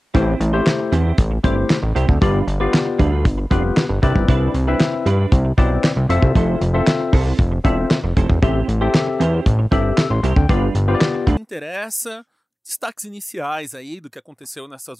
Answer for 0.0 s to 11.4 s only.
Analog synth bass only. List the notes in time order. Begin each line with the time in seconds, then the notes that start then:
0.15 A1
0.40 A1
0.92 E2
1.18 A1
1.44 G1
1.83 A1
1.96 C2
2.09 D2
2.22 G1
2.47 G1
2.99 D2
3.25 G1
3.51 F1
3.89 G1
4.03 C2
4.15 G1
4.28 C2
4.54 C2
5.06 G2
5.32 C2
5.58 B1
5.96 C2
6.09 F1
6.22 C2
6.35 F1
6.61 F1
7.13 C2
7.39 F1
7.65 E1
8.03 F1
8.17 F1
8.29 E1
8.42 A1
8.68 A1
9.20 E2
9.46 A1
9.72 G1
10.10 A1
10.23 C2
10.36 D2
10.49 G1
10.75 G1
11.27 D2